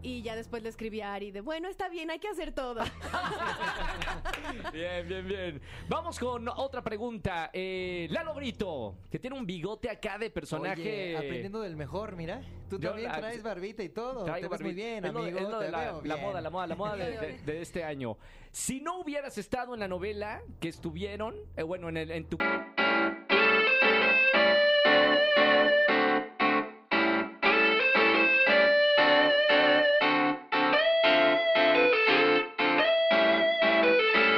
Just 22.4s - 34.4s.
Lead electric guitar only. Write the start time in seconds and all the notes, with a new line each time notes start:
23.32 A4
23.67 C5
23.84 A4
24.02 C5
24.35 D5
27.46 A4
27.80 C5
27.97 A4
28.15 C5
28.49 D5
30.74 E5
31.75 B4
31.93 A4
32.11 A4
32.79 E5
33.83 B4
33.99 A4
34.16 A4